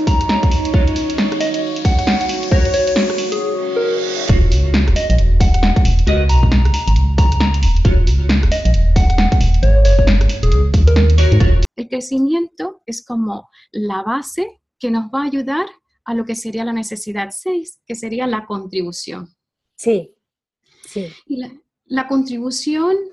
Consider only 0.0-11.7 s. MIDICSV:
0, 0, Header, 1, 8, 480
1, 0, Start_track
1, 0, Key_signature, -6, "minor"
1, 0, Tempo, 444444
1, 797, Time_signature, 4, 2, 24, 8
1, 12583, End_track
2, 0, Start_track
2, 0, Title_t, "Soft synth lead"
2, 0, Program_c, 0, 80
2, 76, Note_on_c, 0, 82, 96
2, 298, Note_off_c, 0, 82, 0
2, 317, Note_on_c, 0, 82, 96
2, 616, Note_off_c, 0, 82, 0
2, 1517, Note_on_c, 0, 75, 88
2, 1611, Note_off_c, 0, 75, 0
2, 1664, Note_on_c, 0, 75, 76
2, 1723, Note_off_c, 0, 75, 0
2, 1997, Note_on_c, 0, 78, 94
2, 2091, Note_off_c, 0, 78, 0
2, 2144, Note_on_c, 0, 78, 76
2, 2204, Note_off_c, 0, 78, 0
2, 2236, Note_on_c, 0, 78, 92
2, 2331, Note_off_c, 0, 78, 0
2, 2385, Note_on_c, 0, 78, 74
2, 2444, Note_off_c, 0, 78, 0
2, 2715, Note_on_c, 0, 73, 93
2, 2877, Note_off_c, 0, 73, 0
2, 2957, Note_on_c, 0, 73, 94
2, 3052, Note_off_c, 0, 73, 0
2, 3105, Note_on_c, 0, 73, 81
2, 3164, Note_off_c, 0, 73, 0
2, 3584, Note_on_c, 0, 68, 91
2, 3643, Note_off_c, 0, 68, 0
2, 3677, Note_on_c, 0, 68, 84
2, 3771, Note_off_c, 0, 68, 0
2, 4065, Note_on_c, 0, 70, 89
2, 4124, Note_off_c, 0, 70, 0
2, 4156, Note_on_c, 0, 70, 82
2, 4251, Note_off_c, 0, 70, 0
2, 5357, Note_on_c, 0, 75, 90
2, 5452, Note_off_c, 0, 75, 0
2, 5505, Note_on_c, 0, 75, 78
2, 5564, Note_off_c, 0, 75, 0
2, 5837, Note_on_c, 0, 78, 93
2, 5931, Note_off_c, 0, 78, 0
2, 5984, Note_on_c, 0, 78, 73
2, 6043, Note_off_c, 0, 78, 0
2, 6077, Note_on_c, 0, 78, 93
2, 6171, Note_off_c, 0, 78, 0
2, 6224, Note_on_c, 0, 78, 74
2, 6283, Note_off_c, 0, 78, 0
2, 6797, Note_on_c, 0, 82, 103
2, 7259, Note_off_c, 0, 82, 0
2, 7277, Note_on_c, 0, 82, 91
2, 7372, Note_off_c, 0, 82, 0
2, 7425, Note_on_c, 0, 82, 78
2, 7484, Note_off_c, 0, 82, 0
2, 7758, Note_on_c, 0, 82, 98
2, 7979, Note_off_c, 0, 82, 0
2, 7997, Note_on_c, 0, 82, 95
2, 8296, Note_off_c, 0, 82, 0
2, 9198, Note_on_c, 0, 75, 87
2, 9292, Note_off_c, 0, 75, 0
2, 9344, Note_on_c, 0, 75, 77
2, 9403, Note_off_c, 0, 75, 0
2, 9676, Note_on_c, 0, 78, 92
2, 9771, Note_off_c, 0, 78, 0
2, 9823, Note_on_c, 0, 78, 79
2, 9883, Note_off_c, 0, 78, 0
2, 9917, Note_on_c, 0, 78, 92
2, 10012, Note_off_c, 0, 78, 0
2, 10064, Note_on_c, 0, 78, 73
2, 10123, Note_off_c, 0, 78, 0
2, 10396, Note_on_c, 0, 73, 97
2, 10558, Note_off_c, 0, 73, 0
2, 10637, Note_on_c, 0, 73, 92
2, 10732, Note_off_c, 0, 73, 0
2, 10785, Note_on_c, 0, 73, 79
2, 10844, Note_off_c, 0, 73, 0
2, 11265, Note_on_c, 0, 68, 92
2, 11324, Note_off_c, 0, 68, 0
2, 11357, Note_on_c, 0, 68, 79
2, 11452, Note_off_c, 0, 68, 0
2, 11744, Note_on_c, 0, 70, 86
2, 11803, Note_off_c, 0, 70, 0
2, 12583, End_track
3, 0, Start_track
3, 0, Title_t, "Ambient pad"
3, 0, Program_c, 1, 92
3, 0, Note_on_c, 1, 63, 84
3, 0, Note_on_c, 1, 71, 73
3, 0, Note_on_c, 1, 73, 93
3, 0, Note_on_c, 1, 78, 75
3, 557, Note_off_c, 1, 71, 0
3, 557, Note_off_c, 1, 78, 0
3, 763, Note_on_c, 1, 66, 77
3, 1185, Note_on_c, 1, 77, 80
3, 2716, Note_on_c, 1, 61, 83
3, 2717, Note_off_c, 1, 77, 0
3, 2880, Note_on_c, 1, 68, 75
3, 3496, Note_off_c, 1, 63, 0
3, 3496, Note_off_c, 1, 73, 0
3, 3497, Note_off_c, 1, 66, 0
3, 3677, Note_off_c, 1, 61, 0
3, 3678, Note_off_c, 1, 68, 0
3, 12583, End_track
4, 0, Start_track
4, 0, Title_t, "Clean electric guitar"
4, 0, Program_c, 2, 27
4, 794, Note_on_c, 2, 65, 79
4, 798, Note_on_c, 2, 66, 57
4, 802, Note_on_c, 2, 73, 78
4, 892, Note_off_c, 2, 66, 0
4, 893, Note_off_c, 2, 65, 0
4, 893, Note_off_c, 2, 73, 0
4, 2714, Note_on_c, 2, 66, 77
4, 2718, Note_on_c, 2, 70, 70
4, 2724, Note_on_c, 2, 73, 75
4, 2867, Note_off_c, 2, 73, 0
4, 2868, Note_off_c, 2, 66, 0
4, 2868, Note_off_c, 2, 70, 0
4, 4634, Note_on_c, 2, 65, 80
4, 4638, Note_on_c, 2, 66, 64
4, 4645, Note_on_c, 2, 73, 75
4, 4732, Note_off_c, 2, 65, 0
4, 4732, Note_off_c, 2, 66, 0
4, 4732, Note_off_c, 2, 73, 0
4, 6553, Note_on_c, 2, 66, 81
4, 6559, Note_on_c, 2, 70, 64
4, 6565, Note_on_c, 2, 71, 65
4, 6570, Note_on_c, 2, 75, 76
4, 6708, Note_off_c, 2, 66, 0
4, 6708, Note_off_c, 2, 70, 0
4, 6708, Note_off_c, 2, 71, 0
4, 6708, Note_off_c, 2, 75, 0
4, 8474, Note_on_c, 2, 65, 75
4, 8479, Note_on_c, 2, 66, 67
4, 8485, Note_on_c, 2, 73, 72
4, 8573, Note_off_c, 2, 65, 0
4, 8573, Note_off_c, 2, 66, 0
4, 8573, Note_off_c, 2, 73, 0
4, 12074, Note_on_c, 2, 73, 95
4, 12078, Note_on_c, 2, 70, 75
4, 12085, Note_on_c, 2, 66, 81
4, 12295, Note_off_c, 2, 66, 0
4, 12295, Note_off_c, 2, 70, 0
4, 12295, Note_off_c, 2, 73, 0
4, 12313, Note_on_c, 2, 65, 77
4, 12318, Note_on_c, 2, 66, 69
4, 12326, Note_on_c, 2, 73, 78
4, 12412, Note_off_c, 2, 65, 0
4, 12412, Note_off_c, 2, 66, 0
4, 12412, Note_off_c, 2, 73, 0
4, 12583, End_track
5, 0, Start_track
5, 0, Title_t, "FM bass"
5, 0, Program_c, 3, 39
5, 4637, Note_on_c, 3, 27, 102
5, 4877, Note_on_c, 3, 37, 93
5, 4893, Note_off_c, 3, 27, 0
5, 5266, Note_on_c, 3, 27, 87
5, 5282, Note_off_c, 3, 37, 0
5, 5334, Note_off_c, 3, 27, 0
5, 5505, Note_on_c, 3, 34, 76
5, 5597, Note_on_c, 3, 27, 86
5, 5613, Note_off_c, 3, 34, 0
5, 6164, Note_off_c, 3, 27, 0
5, 6317, Note_on_c, 3, 27, 92
5, 6509, Note_off_c, 3, 27, 0
5, 6557, Note_on_c, 3, 37, 98
5, 6798, Note_on_c, 3, 35, 90
5, 6814, Note_off_c, 3, 37, 0
5, 7185, Note_on_c, 3, 37, 86
5, 7201, Note_off_c, 3, 35, 0
5, 7253, Note_off_c, 3, 37, 0
5, 7426, Note_on_c, 3, 32, 75
5, 7518, Note_on_c, 3, 37, 84
5, 7535, Note_off_c, 3, 32, 0
5, 8238, Note_on_c, 3, 27, 97
5, 8254, Note_off_c, 3, 37, 0
5, 8430, Note_off_c, 3, 27, 0
5, 8478, Note_on_c, 3, 27, 102
5, 8718, Note_on_c, 3, 37, 96
5, 8734, Note_off_c, 3, 27, 0
5, 9105, Note_on_c, 3, 27, 90
5, 9122, Note_off_c, 3, 37, 0
5, 9174, Note_off_c, 3, 27, 0
5, 9345, Note_on_c, 3, 34, 79
5, 9438, Note_on_c, 3, 27, 86
5, 9454, Note_off_c, 3, 34, 0
5, 10004, Note_off_c, 3, 27, 0
5, 10157, Note_on_c, 3, 27, 96
5, 10350, Note_off_c, 3, 27, 0
5, 10397, Note_on_c, 3, 32, 103
5, 10637, Note_on_c, 3, 30, 97
5, 10654, Note_off_c, 3, 32, 0
5, 11025, Note_on_c, 3, 32, 86
5, 11042, Note_off_c, 3, 30, 0
5, 11093, Note_off_c, 3, 32, 0
5, 11265, Note_on_c, 3, 27, 78
5, 11358, Note_on_c, 3, 37, 85
5, 11374, Note_off_c, 3, 27, 0
5, 11597, Note_on_c, 3, 39, 98
5, 11613, Note_off_c, 3, 37, 0
5, 12164, Note_off_c, 3, 39, 0
5, 12224, Note_on_c, 3, 44, 94
5, 12293, Note_off_c, 3, 44, 0
5, 12317, Note_on_c, 3, 27, 101
5, 12572, Note_off_c, 3, 27, 0
5, 12583, End_track
6, 0, Start_track
6, 0, Title_t, "Reverse cymbal"
6, 0, Program_c, 4, 119
6, 3676, Note_on_c, 4, 60, 78
6, 4636, Note_off_c, 4, 60, 0
6, 12583, End_track
7, 0, Start_track
7, 0, Title_t, "Riser"
7, 0, Program_c, 5, 103
7, 0, Note_on_c, 5, 60, 77
7, 3677, Note_off_c, 5, 60, 0
7, 12583, End_track
8, 0, Start_track
8, 0, Title_t, "Drums"
8, 77, Note_on_c, 9, 36, 106
8, 77, Note_on_c, 9, 46, 106
8, 185, Note_off_c, 9, 36, 0
8, 185, Note_off_c, 9, 46, 0
8, 224, Note_on_c, 9, 37, 31
8, 224, Note_on_c, 9, 42, 62
8, 316, Note_on_c, 9, 38, 118
8, 332, Note_off_c, 9, 37, 0
8, 332, Note_off_c, 9, 42, 0
8, 424, Note_off_c, 9, 38, 0
8, 465, Note_on_c, 9, 36, 106
8, 465, Note_on_c, 9, 42, 50
8, 556, Note_on_c, 9, 46, 88
8, 573, Note_off_c, 9, 36, 0
8, 573, Note_off_c, 9, 42, 0
8, 664, Note_off_c, 9, 46, 0
8, 704, Note_on_c, 9, 42, 61
8, 797, Note_on_c, 9, 36, 127
8, 812, Note_off_c, 9, 42, 0
8, 905, Note_off_c, 9, 36, 0
8, 945, Note_on_c, 9, 42, 36
8, 1037, Note_on_c, 9, 46, 96
8, 1053, Note_off_c, 9, 42, 0
8, 1145, Note_off_c, 9, 46, 0
8, 1185, Note_on_c, 9, 42, 63
8, 1277, Note_on_c, 9, 38, 118
8, 1293, Note_off_c, 9, 42, 0
8, 1385, Note_off_c, 9, 38, 0
8, 1425, Note_on_c, 9, 37, 65
8, 1425, Note_on_c, 9, 42, 32
8, 1518, Note_on_c, 9, 46, 88
8, 1533, Note_off_c, 9, 37, 0
8, 1533, Note_off_c, 9, 42, 0
8, 1626, Note_off_c, 9, 46, 0
8, 1665, Note_on_c, 9, 42, 63
8, 1773, Note_off_c, 9, 42, 0
8, 1904, Note_on_c, 9, 42, 49
8, 1997, Note_on_c, 9, 36, 111
8, 1997, Note_on_c, 9, 46, 101
8, 2012, Note_off_c, 9, 42, 0
8, 2105, Note_off_c, 9, 36, 0
8, 2105, Note_off_c, 9, 46, 0
8, 2145, Note_on_c, 9, 37, 33
8, 2145, Note_on_c, 9, 42, 64
8, 2237, Note_on_c, 9, 38, 123
8, 2253, Note_off_c, 9, 37, 0
8, 2253, Note_off_c, 9, 42, 0
8, 2345, Note_off_c, 9, 38, 0
8, 2385, Note_on_c, 9, 42, 50
8, 2477, Note_on_c, 9, 46, 90
8, 2493, Note_off_c, 9, 42, 0
8, 2585, Note_off_c, 9, 46, 0
8, 2625, Note_on_c, 9, 42, 62
8, 2717, Note_on_c, 9, 36, 124
8, 2733, Note_off_c, 9, 42, 0
8, 2825, Note_off_c, 9, 36, 0
8, 2865, Note_on_c, 9, 42, 38
8, 2956, Note_on_c, 9, 46, 95
8, 2973, Note_off_c, 9, 42, 0
8, 3064, Note_off_c, 9, 46, 0
8, 3104, Note_on_c, 9, 42, 65
8, 3196, Note_on_c, 9, 38, 124
8, 3212, Note_off_c, 9, 42, 0
8, 3304, Note_off_c, 9, 38, 0
8, 3345, Note_on_c, 9, 37, 64
8, 3345, Note_on_c, 9, 42, 32
8, 3438, Note_on_c, 9, 46, 84
8, 3453, Note_off_c, 9, 37, 0
8, 3453, Note_off_c, 9, 42, 0
8, 3546, Note_off_c, 9, 46, 0
8, 3586, Note_on_c, 9, 42, 67
8, 3694, Note_off_c, 9, 42, 0
8, 4636, Note_on_c, 9, 36, 126
8, 4638, Note_on_c, 9, 42, 65
8, 4744, Note_off_c, 9, 36, 0
8, 4746, Note_off_c, 9, 42, 0
8, 4878, Note_on_c, 9, 46, 107
8, 4986, Note_off_c, 9, 46, 0
8, 5118, Note_on_c, 9, 38, 118
8, 5226, Note_off_c, 9, 38, 0
8, 5266, Note_on_c, 9, 37, 69
8, 5266, Note_on_c, 9, 42, 38
8, 5358, Note_on_c, 9, 46, 96
8, 5374, Note_off_c, 9, 37, 0
8, 5374, Note_off_c, 9, 42, 0
8, 5466, Note_off_c, 9, 46, 0
8, 5506, Note_on_c, 9, 42, 66
8, 5599, Note_off_c, 9, 42, 0
8, 5599, Note_on_c, 9, 42, 68
8, 5707, Note_off_c, 9, 42, 0
8, 5837, Note_on_c, 9, 36, 104
8, 5838, Note_on_c, 9, 46, 112
8, 5945, Note_off_c, 9, 36, 0
8, 5946, Note_off_c, 9, 46, 0
8, 5986, Note_on_c, 9, 37, 33
8, 5986, Note_on_c, 9, 42, 65
8, 6078, Note_on_c, 9, 38, 118
8, 6094, Note_off_c, 9, 37, 0
8, 6094, Note_off_c, 9, 42, 0
8, 6186, Note_off_c, 9, 38, 0
8, 6225, Note_on_c, 9, 36, 102
8, 6226, Note_on_c, 9, 42, 54
8, 6319, Note_on_c, 9, 46, 99
8, 6333, Note_off_c, 9, 36, 0
8, 6334, Note_off_c, 9, 42, 0
8, 6427, Note_off_c, 9, 46, 0
8, 6467, Note_on_c, 9, 42, 39
8, 6559, Note_off_c, 9, 42, 0
8, 6559, Note_on_c, 9, 42, 61
8, 6667, Note_off_c, 9, 42, 0
8, 6797, Note_on_c, 9, 46, 101
8, 6905, Note_off_c, 9, 46, 0
8, 6945, Note_on_c, 9, 36, 59
8, 7037, Note_on_c, 9, 38, 118
8, 7053, Note_off_c, 9, 36, 0
8, 7145, Note_off_c, 9, 38, 0
8, 7186, Note_on_c, 9, 37, 65
8, 7186, Note_on_c, 9, 42, 35
8, 7277, Note_on_c, 9, 46, 90
8, 7294, Note_off_c, 9, 37, 0
8, 7294, Note_off_c, 9, 42, 0
8, 7385, Note_off_c, 9, 46, 0
8, 7425, Note_on_c, 9, 42, 68
8, 7517, Note_off_c, 9, 42, 0
8, 7517, Note_on_c, 9, 42, 69
8, 7625, Note_off_c, 9, 42, 0
8, 7757, Note_on_c, 9, 36, 112
8, 7758, Note_on_c, 9, 46, 112
8, 7865, Note_off_c, 9, 36, 0
8, 7866, Note_off_c, 9, 46, 0
8, 7905, Note_on_c, 9, 37, 32
8, 7905, Note_on_c, 9, 42, 63
8, 7997, Note_on_c, 9, 38, 125
8, 8013, Note_off_c, 9, 37, 0
8, 8013, Note_off_c, 9, 42, 0
8, 8105, Note_off_c, 9, 38, 0
8, 8145, Note_on_c, 9, 42, 52
8, 8237, Note_on_c, 9, 46, 92
8, 8253, Note_off_c, 9, 42, 0
8, 8345, Note_off_c, 9, 46, 0
8, 8386, Note_on_c, 9, 42, 37
8, 8477, Note_on_c, 9, 36, 127
8, 8478, Note_off_c, 9, 42, 0
8, 8478, Note_on_c, 9, 42, 63
8, 8585, Note_off_c, 9, 36, 0
8, 8586, Note_off_c, 9, 42, 0
8, 8718, Note_on_c, 9, 46, 99
8, 8826, Note_off_c, 9, 46, 0
8, 8957, Note_on_c, 9, 38, 127
8, 9065, Note_off_c, 9, 38, 0
8, 9106, Note_on_c, 9, 37, 65
8, 9106, Note_on_c, 9, 42, 35
8, 9198, Note_on_c, 9, 46, 88
8, 9214, Note_off_c, 9, 37, 0
8, 9214, Note_off_c, 9, 42, 0
8, 9306, Note_off_c, 9, 46, 0
8, 9346, Note_on_c, 9, 42, 66
8, 9438, Note_off_c, 9, 42, 0
8, 9438, Note_on_c, 9, 42, 68
8, 9546, Note_off_c, 9, 42, 0
8, 9677, Note_on_c, 9, 36, 108
8, 9678, Note_on_c, 9, 46, 107
8, 9785, Note_off_c, 9, 36, 0
8, 9786, Note_off_c, 9, 46, 0
8, 9826, Note_on_c, 9, 37, 33
8, 9826, Note_on_c, 9, 42, 62
8, 9917, Note_on_c, 9, 38, 123
8, 9934, Note_off_c, 9, 37, 0
8, 9934, Note_off_c, 9, 42, 0
8, 10025, Note_off_c, 9, 38, 0
8, 10065, Note_on_c, 9, 36, 109
8, 10066, Note_on_c, 9, 42, 49
8, 10158, Note_on_c, 9, 46, 96
8, 10173, Note_off_c, 9, 36, 0
8, 10174, Note_off_c, 9, 42, 0
8, 10266, Note_off_c, 9, 46, 0
8, 10307, Note_on_c, 9, 42, 35
8, 10398, Note_off_c, 9, 42, 0
8, 10398, Note_on_c, 9, 42, 65
8, 10506, Note_off_c, 9, 42, 0
8, 10637, Note_on_c, 9, 46, 96
8, 10745, Note_off_c, 9, 46, 0
8, 10785, Note_on_c, 9, 36, 61
8, 10878, Note_on_c, 9, 38, 124
8, 10893, Note_off_c, 9, 36, 0
8, 10986, Note_off_c, 9, 38, 0
8, 11026, Note_on_c, 9, 37, 65
8, 11026, Note_on_c, 9, 42, 36
8, 11118, Note_on_c, 9, 46, 84
8, 11134, Note_off_c, 9, 37, 0
8, 11134, Note_off_c, 9, 42, 0
8, 11226, Note_off_c, 9, 46, 0
8, 11265, Note_on_c, 9, 42, 67
8, 11358, Note_off_c, 9, 42, 0
8, 11358, Note_on_c, 9, 42, 65
8, 11466, Note_off_c, 9, 42, 0
8, 11597, Note_on_c, 9, 36, 109
8, 11597, Note_on_c, 9, 46, 104
8, 11705, Note_off_c, 9, 36, 0
8, 11705, Note_off_c, 9, 46, 0
8, 11745, Note_on_c, 9, 37, 33
8, 11745, Note_on_c, 9, 42, 62
8, 11838, Note_on_c, 9, 38, 122
8, 11853, Note_off_c, 9, 37, 0
8, 11853, Note_off_c, 9, 42, 0
8, 11946, Note_off_c, 9, 38, 0
8, 11985, Note_on_c, 9, 42, 50
8, 12076, Note_on_c, 9, 46, 88
8, 12093, Note_off_c, 9, 42, 0
8, 12184, Note_off_c, 9, 46, 0
8, 12225, Note_on_c, 9, 42, 36
8, 12317, Note_off_c, 9, 42, 0
8, 12317, Note_on_c, 9, 36, 121
8, 12317, Note_on_c, 9, 42, 65
8, 12425, Note_off_c, 9, 36, 0
8, 12425, Note_off_c, 9, 42, 0
8, 12583, End_track
0, 0, End_of_file